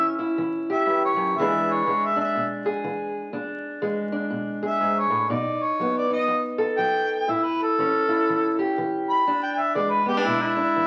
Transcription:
0.00 0.35 E3 medium
0.00 1.36 C#4 medium
0.00 0.18 E4 medium
0.00 0.20 E5 medium
0.19 1.40 E4 medium
0.38 0.84 E3 medium
0.70 1.36 G4 medium
0.70 1.04 E5 medium
0.86 1.16 G2 medium
1.05 1.39 C#5 medium
1.16 1.37 F#2 medium
1.38 1.84 E2 medium
1.38 1.86 E3 medium
1.38 1.87 G#3 medium
1.38 2.16 D4 medium
1.38 2.64 G#4 medium
1.38 1.74 E5 medium
1.72 2.07 C#5 medium
1.87 2.32 E3 medium
1.87 3.81 G#3 medium
2.05 2.19 E5 medium
2.16 3.32 D4 medium
2.16 2.46 E5 medium
2.35 2.81 B2 medium
2.66 3.32 G#4 medium
2.84 3.30 E3 medium
3.33 3.79 E2 medium
3.33 4.11 D4 medium
3.82 4.28 E3 medium
3.82 5.31 G#3 medium
4.12 5.29 D4 medium
4.30 4.77 B2 medium
4.63 5.29 G#4 medium
4.67 5.01 E5 medium
4.81 5.09 G#2 medium
4.99 5.29 C#5 medium
5.10 5.31 A2 medium
5.29 5.76 B2 medium
5.29 6.09 D#4 medium
5.29 5.64 D5 medium
5.62 5.95 C#5 medium
5.80 6.26 F#3 medium
5.80 7.26 B3 medium
5.97 6.12 D5 medium
6.10 7.26 D#4 medium
6.10 6.39 D#5 loud
6.28 6.74 F#2 medium
6.58 7.25 A4 medium
6.78 7.24 F#3 medium
6.78 7.31 G5 loud
7.28 7.73 A2 medium
7.28 8.08 E4 medium
7.28 7.45 E5 medium
7.44 7.63 B4 medium
7.62 8.57 A4 medium
7.78 8.23 E3 medium
7.78 9.24 C#4 medium
8.08 9.27 E4 medium
8.29 8.73 E3 medium
8.59 9.24 G4 medium
8.78 9.22 E3 medium
9.10 9.41 B5 loud
9.27 9.72 E2 medium
9.27 10.05 D4 medium
9.43 9.60 G5 medium
9.59 9.74 E5 loud
9.74 10.20 E3 medium
9.74 10.87 G#3 medium
9.74 9.92 D5 medium
9.90 10.06 B4 loud
10.06 10.17 B3 medium
10.06 10.27 G4 loud
10.17 10.55 D4 soft
10.25 10.70 B2 medium
10.25 10.40 E4 loud
10.41 10.87 E4 loud
10.57 10.87 D4 medium
10.76 10.87 E3 medium

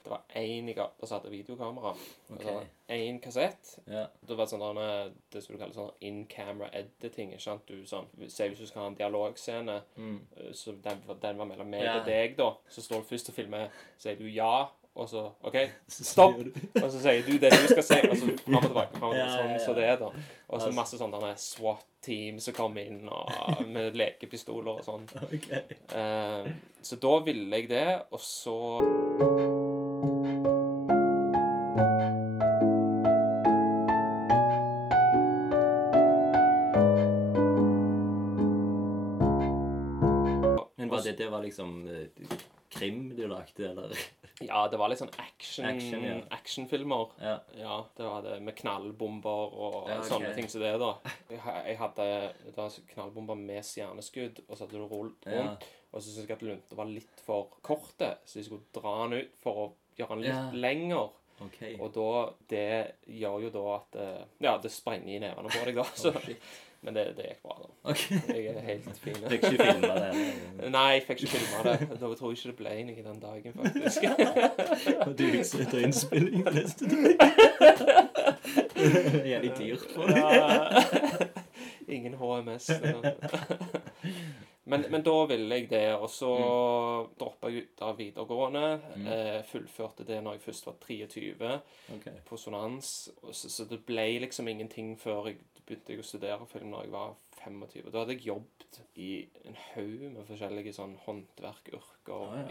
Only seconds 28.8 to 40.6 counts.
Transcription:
28.80 29.15 B2 medium
28.80 29.20 F#3 medium
28.80 29.21 B3 soft
28.80 29.21 D4 medium
28.80 29.20 G#4 medium
28.80 29.19 A4 medium
28.80 29.21 B4 medium
28.80 29.20 C#5 loud
29.19 30.00 C#3 medium
29.19 30.40 A4 medium
29.19 30.43 C#5 medium
30.02 31.72 C#3 medium
30.45 30.85 C#5 medium
30.88 31.73 G#3 soft
30.88 31.74 C#4 soft
30.88 31.74 F4 soft
30.88 31.30 F5 medium
31.34 31.78 G#5 medium
31.75 34.26 A2 medium
31.75 33.01 C#5 medium
31.75 32.43 F#5 medium
32.40 33.00 E5 medium
32.60 33.43 A3 soft
32.60 33.43 C#4 soft
32.60 33.43 E4 soft
33.04 33.48 E5 medium
33.45 34.27 A3 soft
33.45 34.27 C#4 soft
33.45 34.28 E4 soft
33.45 33.89 G#5 medium
33.88 34.32 A5 medium
34.30 36.71 B2 medium
34.30 35.50 D5 medium
34.30 34.95 G#5 loud
34.91 35.55 F#5 loud
35.12 35.91 B3 soft
35.12 35.92 D4 soft
35.12 35.92 F#4 medium
35.51 35.90 D5 medium
35.93 36.72 B3 soft
35.93 36.73 D4 soft
35.93 36.73 F#4 medium
35.93 36.31 E5 loud
36.34 36.76 F#5 loud
36.74 39.16 G#2 medium
36.74 37.33 B4 medium
36.74 37.31 D5 medium
37.35 37.56 D4 medium
37.35 40.58 B4 medium
37.56 38.36 G#3 medium
37.56 38.36 B3 medium
37.56 38.36 D4 medium
38.37 39.17 G#3 medium
38.37 39.18 B3 soft
38.37 39.18 D4 medium
39.20 40.00 C#2 medium
40.02 40.58 C#2 medium
40.43 40.58 C#5 medium

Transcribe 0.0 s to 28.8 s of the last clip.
Det var én i gata som hadde videokamera. Ok. Én kassett. Ja. Det var sånn det som du kaller sånn in camera editing. ikke sant? Du sånn, Si hvis du skal ha en dialogscene, Mm. eh, så den, den var mellom meg Ja. og deg, da. Så står du først og filmer, sier du ja, og så OK, stopp! Og så sier du det du skal si, og så fram og tilbake. Fram og tilbake sånn så det er, da. Og så masse sånn denne SWAT-team som kommer inn og, med lekepistoler og sånn. Ok. Eh, så da ville jeg det, og så